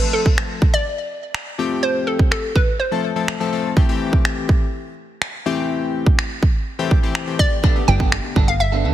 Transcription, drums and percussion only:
0.26 kick
0.38 finger snap
0.62 kick
1.34 finger snap
2.19 kick
2.32 finger snap
2.56 kick
3.28 finger snap
3.77 kick
4.13 kick
4.25 finger snap
4.49 kick
5.22 finger snap
6.06 kick
6.19 finger snap
6.43 kick
6.91 kick
7.15 finger snap
7.39 kick
7.64 kick
8.00 kick
8.12 finger snap
8.36 kick

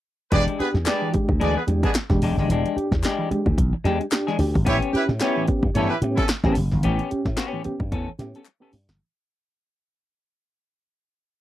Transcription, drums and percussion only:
0.32 kick, closed hi-hat
0.48 closed hi-hat
0.60 closed hi-hat
0.75 snare
0.86 snare, clap, closed hi-hat
1.14 kick, closed hi-hat
1.29 kick
1.41 closed hi-hat
1.68 closed hi-hat
1.83 kick, closed hi-hat
1.95 snare, clap, closed hi-hat
2.10 kick, snare
2.22 open hi-hat
2.38 snare
2.50 closed hi-hat
2.66 closed hi-hat
2.78 closed hi-hat
2.92 kick, snare
3.03 snare, clap, closed hi-hat
3.31 closed hi-hat
3.46 kick
3.58 kick, closed hi-hat
3.85 snare, closed hi-hat
4.01 closed hi-hat
4.12 snare, clap, closed hi-hat
4.28 snare
4.39 open hi-hat
4.55 kick
4.66 kick, closed hi-hat
4.82 closed hi-hat
4.95 closed hi-hat
5.09 snare
5.20 snare, clap, closed hi-hat
5.48 kick, closed hi-hat
5.63 kick
5.75 closed hi-hat
6.02 closed hi-hat
6.17 kick, closed hi-hat
6.29 snare, clap, closed hi-hat
6.44 kick, snare
6.55 open hi-hat
6.72 snare
6.83 closed hi-hat
6.99 closed hi-hat
7.11 closed hi-hat
7.25 kick, snare
7.37 snare, clap, closed hi-hat
7.64 closed hi-hat
7.80 kick
7.92 kick, closed hi-hat
8.19 snare, closed hi-hat
8.35 closed hi-hat
8.45 clap, closed hi-hat
8.73 open hi-hat
8.89 snare

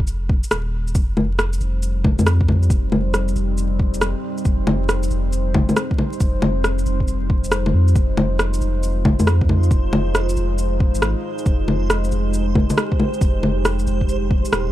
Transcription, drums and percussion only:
0.07 shaker
0.29 kick
0.44 shaker
0.51 cross-stick, shaker
0.88 shaker
0.95 kick, shaker
1.17 low bongo
1.39 cross-stick, shaker
1.53 shaker
1.61 shaker
1.83 shaker
2.04 kick, low bongo
2.19 low bongo, shaker
2.26 cross-stick, shaker
2.41 kick
2.48 low bongo
2.63 shaker
2.70 kick, shaker
2.92 low bongo
3.14 cross-stick, shaker
3.28 shaker
3.36 shaker
3.58 shaker
3.79 kick
3.94 shaker
4.01 cross-stick, shaker
4.38 shaker
4.45 kick, shaker
4.67 low bongo
4.89 cross-stick, shaker
5.03 shaker
5.11 shaker
5.33 shaker
5.54 kick, low bongo
5.69 low bongo, shaker
5.76 cross-stick, shaker
5.91 kick
5.98 low bongo
6.13 shaker
6.20 kick, shaker
6.42 low bongo
6.64 cross-stick, shaker
6.79 shaker
6.86 shaker
7.00 kick
7.08 shaker
7.30 kick
7.44 shaker
7.52 cross-stick, shaker
7.66 low bongo
7.88 shaker
7.95 kick, shaker
8.17 low bongo
8.39 cross-stick, shaker
8.54 shaker
8.61 shaker
8.83 shaker
9.05 kick, low bongo
9.20 low bongo, shaker
9.27 cross-stick, shaker
9.41 kick
9.49 low bongo
9.63 shaker
9.71 kick, shaker
9.93 low bongo
10.15 cross-stick, shaker
10.29 shaker
10.37 shaker
10.58 shaker
10.80 kick
10.95 shaker
11.02 cross-stick, shaker
11.38 shaker
11.46 kick, shaker
11.68 low bongo
11.90 cross-stick, shaker
12.04 shaker
12.12 shaker
12.34 shaker
12.55 kick, low bongo
12.70 low bongo, shaker
12.78 cross-stick, shaker
12.92 kick
13.00 low bongo
13.14 shaker
13.21 kick, shaker
13.43 low bongo
13.65 cross-stick, shaker
13.79 shaker
13.87 shaker
14.01 kick
14.09 shaker
14.31 kick
14.45 shaker
14.53 cross-stick, shaker

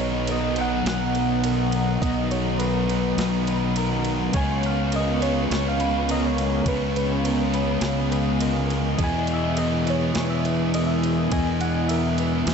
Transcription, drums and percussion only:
0.27 ride
0.56 ride
0.86 snare, ride
1.15 ride
1.44 ride
1.72 ride
2.02 kick, ride
2.31 ride
2.60 ride
2.89 ride
3.18 snare, ride
3.47 ride
3.76 ride
4.05 ride
4.33 kick, ride
4.63 ride
4.92 ride
5.22 ride
5.51 snare, ride
5.80 ride
6.09 ride
6.38 snare, ride
6.66 kick, ride
6.96 ride
7.25 ride
7.54 ride
7.81 snare, ride
8.12 ride
8.41 ride
8.70 snare, ride
8.99 kick, ride
9.27 ride
9.57 ride
9.87 ride
10.15 snare, ride
10.45 ride
10.74 ride
11.04 ride
11.32 kick, ride
11.61 ride
11.89 ride
12.18 ride
12.47 snare, ride

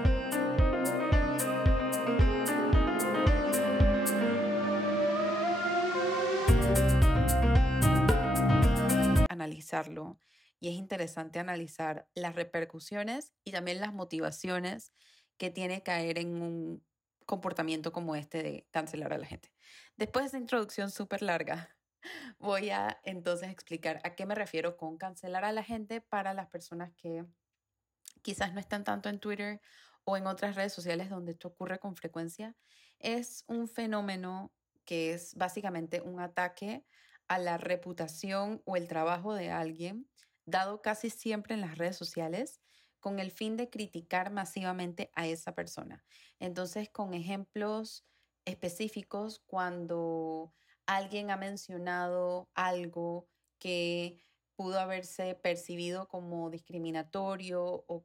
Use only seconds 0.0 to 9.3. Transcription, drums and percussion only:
0.05 kick
0.32 shaker
0.59 kick
0.85 shaker
1.12 kick
1.39 shaker
1.66 kick
1.93 shaker
2.19 kick
2.46 shaker
2.73 kick
3.00 shaker
3.27 kick
3.53 shaker
3.80 kick
4.06 shaker
6.48 kick, mid tom, shaker
6.62 shaker
6.75 shaker
6.89 shaker
7.02 kick, shaker
7.15 mid tom
7.29 shaker
7.56 kick
7.82 mid tom, shaker
7.95 shaker
8.09 kick, cross-stick, shaker
8.36 shaker
8.49 mid tom
8.62 kick, shaker
8.76 shaker
8.89 shaker
9.03 shaker
9.16 kick, mid tom, shaker

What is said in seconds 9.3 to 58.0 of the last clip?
analizarlo y es interesante analizar las repercusiones y también las motivaciones que tiene caer en un comportamiento como este de cancelar a la gente. Después de esa introducción súper larga, voy a entonces explicar a qué me refiero con cancelar a la gente para las personas que quizás no están tanto en Twitter o en otras redes sociales donde esto ocurre con frecuencia. Es un fenómeno que es básicamente un ataque a la reputación o el trabajo de alguien, dado casi siempre en las redes sociales, con el fin de criticar masivamente a esa persona. Entonces, con ejemplos específicos, cuando alguien ha mencionado algo que pudo haberse percibido como discriminatorio o